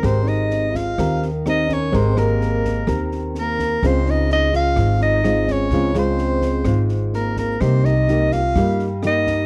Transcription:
<<
  \new Staff \with { instrumentName = "Soprano saxophone" } { \time 4/4 \key aes \major \tempo 4 = 127 c''8 ees''4 f''4 r8 ees''8 des''8 | c''8 bes'2 r8 bes'4 | c''8 ees''8 ees''8 f''4 ees''4 des''8~ | des''8 c''2 r8 bes'8 bes'8 |
c''8 ees''4 f''4 r8 ees''4 | }
  \new Staff \with { instrumentName = "Trombone" } { \time 4/4 \key aes \major c'8 ees'4 f'4 r8 ees'8 des'8 | c'8 bes2 r8 bes4 | c'8 ees'8 ees'8 f'4 ees'4 des'8~ | des'8 c'2 r8 bes8 bes8 |
c'8 ees'4 f'4 r8 ees'4 | }
  \new Staff \with { instrumentName = "Nylon-string guitar" } { \time 4/4 \key aes \major << { <c' g' bes'>2 <c' g' bes'>8 r8 <c' g' bes'>8 r8 | <c' g' bes'>8 <c' g' bes'>4. <c' g' bes'>2 | <aes c' f'>4. r8 <aes c' f'>4 <aes c' f'>4 | <aes c' f'>8 <aes c' f'>4. <aes c' f'>2 |
<bes ees' g'>8 r8 <bes ees' g'>8 r8 <bes ees' g'>8 r8 <bes ees' g'>4 | } \\ { aes2 ees2 | aes2 ees2 | des2 aes,2 | des2 aes,2 |
c2 g2 | } >> }
  \new Staff \with { instrumentName = "Upright bass" } { \clef bass \time 4/4 \key aes \major aes,,2 ees,2 | aes,,2 ees,2 | des,2 aes,,2 | des,2 aes,,2 |
c,2 g,2 | }
  \new DrumStaff \with { instrumentName = "Drums" } \drummode { \time 4/4 <bd ss sn>8 sn8 sn8 <bd sn>8 <bd ss sn>8 sn8 <ss sn>8 <bd sn>8 | <bd sn>8 <ss sn>8 sn8 <bd sn>8 <bd ss sn>8 sn8 sn8 <bd sn>8 | <bd ss sn>8 sn8 sn8 <bd sn>8 <bd ss sn>8 sn8 <ss sn>8 <bd sn>8 | <bd sn>8 <ss sn>8 sn8 <bd sn>8 <bd ss sn>8 sn8 sn8 <bd sn>8 |
<bd ss sn>8 sn8 sn8 <bd sn>8 <bd ss sn>8 sn8 <ss sn>8 <bd sn>8 | }
>>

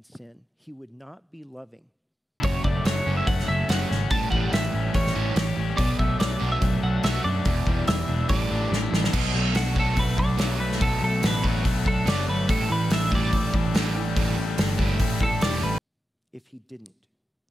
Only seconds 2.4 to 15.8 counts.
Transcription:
<<
  \new Staff \with { instrumentName = "Clean electric guitar" } { \time 4/4 \key b \minor \tempo 4 = 143 cis''8 d''8 cis''8. e''16 fis''8 e''8 fis''4 | a''8 fis''8 e''4 cis''4. r8 | d''8 e''8 d''8. e''8. fis''8 e''8 d''8~ | d''4 e''4 d''4. r8 |
r4 fis'8 a'8 b'8 d''4 b'8 | a'8 a'8 b'8 r4 a'8 d''8 b'8 | a'8 b'8 e''8 d''4 r4. | r2 r8 a'8 d''8 b'8 | }
  \new Staff \with { instrumentName = "Overdriven electric guitar" } { \time 4/4 \key b \minor fis,8 a8 fis8 cis'8 a8 cis'8 fis'8 cis'8 | a,8 g8 e8 cis'8 g8 cis'8 g'8 cis'8 | b,8 a8 fis8 d'8 a8 d'8 fis'8 d'8 | e,8 g8 e8 d'8 a,8 d'8 e'8 d'8 |
b,8 a8 d'8 fis'8 a8 d'8 fis8 a8 | b,8 a8 d'8 fis'8 a8 d'8 fis8 a8 | a,8 g8 d'8 e'8 g8 d'8 d8 g8 | a,8 g8 d'8 e'8 g8 d'8 d8 g8 | }
  \new Staff \with { instrumentName = "Overdriven electric guitar" } { \clef bass \time 4/4 \key b \minor <fis, cis fis>8 <fis, cis>8 <fis, cis>8 <fis, cis fis>8 <fis, cis>8 <fis, cis>8 <fis, cis fis>8 <fis, cis>8 | <a, e g>8 <a, e g>8 <a, e>8 <a, e>8 <a, e>8 <a, e g>8 <a, e>8 <a, e>8 | <b, fis b>8 <b, fis>8 <b, fis>8 <b, fis b>8 <b, fis>8 <b, fis>8 <b, fis b>8 <b, fis>8 | <e, b, e>8 <e, b, e>8 <e, b,>8 <e, b,>8 <a, e g>8 <a, e g>8 <a, e>8 <a, e>8 |
<b, fis b>8 <b, fis>8 <b, fis>8 <b, fis b>8 <b, fis>8 <b, fis>8 <b, fis b>8 <b, fis>8 | <b, fis b>8 <b, fis>8 <b, fis>8 <b, fis b>8 <b, fis>8 <b, fis>8 <b, fis b>8 <b, fis>8 | <a, e g>8 <a, e>8 <a, e>8 <a, e g>8 <a, e>8 <a, e>8 <a, e g>8 <a, e>8 | <a, e g>8 <a, e>8 <a, e>8 <a, e g>8 <a, e>8 <a, e>8 <a, e g>8 <a, e>8 | }
  \new Staff \with { instrumentName = "Picked electric bass" } { \clef bass \time 4/4 \key b \minor fis,,8 fis,,8 fis,,8 fis,,8 fis,,8 fis,,8 fis,,8 gis,,8 | a,,8 a,,8 a,,8 a,,8 a,,8 a,,8 a,,8 a,,8 | b,,8 b,,8 b,,8 b,,8 b,,8 b,,8 b,,8 fis,8 | e,,8 e,,8 e,,8 e,,8 a,,8 a,,8 a,,8 a,,8 |
b,,8 b,,8 b,,8 b,,8 b,,8 b,,8 b,,4 | b,,8 b,,8 a,,8 a,,8 b,,8 b,,8 fis,,8 g,,8 | a,,8 a,,8 a,,8 a,,8 a,,8 a,,8 a,,4 | a,,8 a,,8 g,,8 g,,8 a,,8 a,,8 e,,8 a,,8 | }
  \new DrumStaff \with { instrumentName = "Drums" } \drummode { \time 4/4 <hho bd>8 bd8 <hho sn>4 <hho bd>16 sn8. <hho sn>8 sn8 | <hho bd>8 bd8 <hho sn>4 <hho bd>16 sn8. <hho sn>4 | <hho bd>8 bd8 <hho sn>4 <hho bd>4 <hho sn>4 | <hho bd>8 bd8 <hho sn>4 <hho bd>4 sn8 sn16 sn16 |
<cymc bd>4 <hho sn>8 bd8 <hho bd>8 bd8 <hho sn>8. sn16 | <hho bd>4 <hho sn>8 bd8 <hho bd>8 bd8 <hho sn>4 | <hho bd>4 <hho sn>8 bd8 <hho bd>8 bd8 <hho sn>4 | <hho bd>4 <hho sn>8 bd8 <hho bd>8 bd8 <hho sn>4 | }
>>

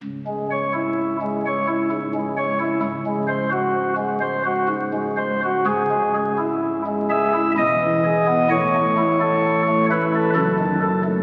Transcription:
<<
  \new Staff \with { instrumentName = "Pipe organ" } { \time 3/4 \key cis \minor \tempo 4 = 64 << { r2. | r2. | gis'4. e''8 dis''4 | cis''4. b'8 a'4 | } \\ { cis,16 gis16 cis''16 e'8 gis16 cis''16 e'16 gis,16 gis16 cis''16 e'16 | cis,16 gis16 bis'16 fis'8 gis16 bis'16 fis'16 gis,16 gis16 bis'16 fis'16 | cis,16 gis16 gis'16 e'8 gis16 gis'16 e'16 e,16 e16 gis'16 b16 | a,16 a16 e'16 a'8 a16 e'16 a'16 fis,16 dis16 a'16 a16 | } >> }
  \new Staff \with { instrumentName = "Pipe organ" } { \clef bass \time 3/4 \key cis \minor cis,,2. | cis,,2. | cis,,2 e,,4 | a,,2 fis,,4 | }
>>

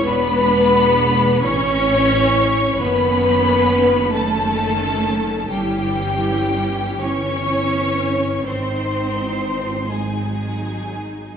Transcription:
<<
  \new Staff \with { instrumentName = "Violin section" } { \time 6/8 \key a \lydian \tempo 4. = 43 b''4. cis'''4. | \key cis \minor b''4. a''4. | g''4. cis'''4. | bis''4. gis''4. | }
  \new Staff \with { instrumentName = "Violin section" } { \time 6/8 \key a \lydian b'4. cis''4. | \key cis \minor b'4. a'4. | g'4. cis''4. | bis'4. gis'4. | }
  \new Staff \with { instrumentName = "Cello section" } { \time 6/8 \key a \lydian b4. cis'4. | \key cis \minor b4. a4. | g4. cis'4. | bis4. gis4. | }
  \new Staff \with { instrumentName = "Viola section" } { \clef bass \time 6/8 \key a \lydian << { d'4. cis'4. | \key cis \minor cis'4. cis'4. | cis'4. cis'4. | dis'4. dis'4. | } \\ { gis4. e4. | dis4. dis4. | e4. e4. | dis8. e8. fis4. | } >> }
  \new Staff \with { instrumentName = "Double bass section" } { \clef bass \time 6/8 \key a \lydian e,,4. a,,4. | \key cis \minor fis,,2. | g,,2. | gis,,2. | }
>>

